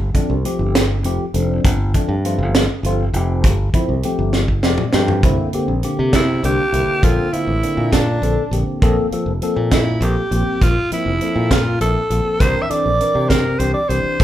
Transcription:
Already playing: G1
0.14 F3 A3 C4 D4, kick, closed hi-hat
0.30 C2
0.45 F3 A3 C4 G4, closed hi-hat
0.59 G1
0.75 snare, closed hi-hat
1.04 F1 F3 A3 C4 G4, closed hi-hat
1.34 F1 F3 A3 C4 D4, closed hi-hat
1.64 G1, kick, closed hi-hat
1.94 F3 A3 C4 D4, kick, closed hi-hat
2.09 G2
2.25 F3 A3 C4 F4, closed hi-hat
2.38 G1
2.55 snare, closed hi-hat
2.83 G1 F3 A3 C4 F4, closed hi-hat
3.13 F1 F3 A3 C4 G4, closed hi-hat
3.44 G1, kick, closed hi-hat
3.74 F3 A3 C4 E4, kick, closed hi-hat
3.89 C2
4.03 F3 A3 C4 G4, closed hi-hat
4.19 G1
4.33 snare
4.48 kick
4.63 F1 F3 A3 C4 G4 D5, snare
4.78 mid tom
4.93 G2 F3 A3 C4 G4 G5, snare
5.08 floor tom
5.23 C2 D3 A#3 C4 E4, kick, closed hi-hat
5.53 D3 A#3 C4 G4, muted fingered electric bass stroke, closed hi-hat
5.68 A#1
5.83 D3 A#3 C4 G4, closed hi-hat
5.99 C3
6.13 E4, kick, snare, closed hi-hat
6.43 C2 D3 A#3 C4 D4 G4, closed hi-hat
6.72 C2 D3 A#3 C4 E4, closed hi-hat
6.88 muted fingered electric bass stroke
7.03 A#1 D3 A#3 C4 F4 A4, kick, closed hi-hat
7.32 D3 A#3 C4 E4 F4, muted fingered electric bass stroke, closed hi-hat
7.47 A1
7.62 D3 A#3 C4 D4, closed hi-hat
7.77 A#2
7.92 D4, kick, snare, closed hi-hat
8.21 A#1 D3 A#3 C4 A4, closed hi-hat
8.51 A#1 D3 A#3 C4 G4, closed hi-hat
8.67 muted fingered electric bass stroke
8.82 A#1 F3 A#3 C4 A4, kick, closed hi-hat
9.11 F3 A#3 C4 A4, muted fingered electric bass stroke, closed hi-hat
9.26 F1
9.42 F3 A#3 C4 A4, closed hi-hat
9.56 A#2
9.71 E4, kick, snare, closed hi-hat
10.01 A#1 F3 A#3 C4 G4 A4, closed hi-hat
10.31 A#1 F3 A#3 C4 G4, closed hi-hat
10.61 A#1 F4, kick, closed hi-hat
10.91 F3 A#3 C4 E4, muted fingered electric bass stroke, closed hi-hat
11.06 F1
11.21 F3 A#3 C4 A4, closed hi-hat
11.36 A#2
11.51 F4, kick, snare, closed hi-hat
11.80 A#1 F3 A#3 C4 E4 A4, closed hi-hat
12.10 A#1 F3 A#3 C4 A4, closed hi-hat
12.25 muted fingered electric bass stroke
12.40 C2 E3 C4 D4 A#4 C5, kick, closed hi-hat
12.62 E5
12.69 E3 C4 D4 A4 D5, muted fingered electric bass stroke, closed hi-hat
12.86 A#1
13.00 E3 C4 D4 A#4, closed hi-hat
13.15 C3
13.29 A#4, kick, snare, closed hi-hat
13.59 C2 E3 C4 D4 G4 C5, closed hi-hat
13.74 D5
13.89 C2 E3 C4 D4 G4 C5, closed hi-hat
14.04 muted fingered electric bass stroke
14.19 A#1 D3 A#3 C4 A4, kick, closed hi-hat

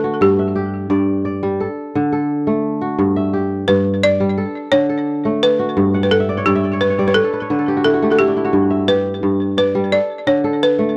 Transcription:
Already playing: D3 A3 A4
0.04 F#4
0.21 G2 G4
0.39 E5
0.56 G4
0.90 G2 D5
1.25 D5
1.43 G3
1.60 A4
1.95 D3
2.12 A4
2.47 A3
2.81 F#4
2.99 G2
3.16 E5
3.33 G4
3.68 G2 B4
4.03 D5
4.20 G3
4.37 A4
4.72 D3 C#5
4.89 A4
5.25 A3
5.43 B4
5.59 F#4
5.77 G2
5.94 F#5
6.03 B4 G5
6.11 A4 F#5
6.20 E5
6.29 D5
6.38 C#5
6.46 G2 G4 D5
6.55 E5
6.64 D5
6.73 C#5
6.81 B4
6.90 C#5
6.99 G3 D5
7.08 B4 C#5
7.14 A4 B4
7.24 A4
7.33 B4
7.42 C#5
7.50 D3 B4
7.59 A4
7.68 G4
7.77 F#4
7.84 E4 A4
7.93 F#4
8.02 A3 G4
8.11 F#4 A4
8.19 E4 G4
8.28 D4
8.37 E4
8.45 F#4
8.53 G2
8.70 E5
8.88 G4 B4
9.23 G2
9.57 B4 D5
9.75 G3
9.92 A4 D5
10.27 D3 C#5
10.44 A4
10.63 B4
10.79 A3

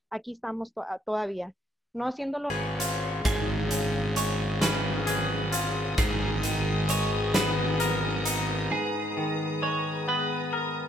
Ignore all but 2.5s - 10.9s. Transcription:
Already playing: G#1 G#2 C#3 G#3 C#4 G#4 B4 C#5 F5 C#6
2.80 F4, closed hi-hat
3.25 G#1 G#2 G#4 D#6, kick, closed hi-hat
3.71 C#3, closed hi-hat
4.16 G#3 C#5, closed hi-hat
4.61 C#4 B4, snare, closed hi-hat
5.07 G#4 B4, closed hi-hat
5.52 F4, closed hi-hat
5.98 G#1 G#2 B3 G#4 A#5, kick, closed hi-hat
6.43 D#3, closed hi-hat
6.89 G#3 C#5, closed hi-hat
7.34 B3 B4, snare, closed hi-hat
7.80 A#4, closed hi-hat
8.25 D#4, closed hi-hat
8.70 G#2 G#4
9.17 D#3
9.62 G#3 C#5
10.08 B3 B4
10.53 A#4

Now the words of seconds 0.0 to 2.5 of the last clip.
aquí estamos todavía no haciéndolo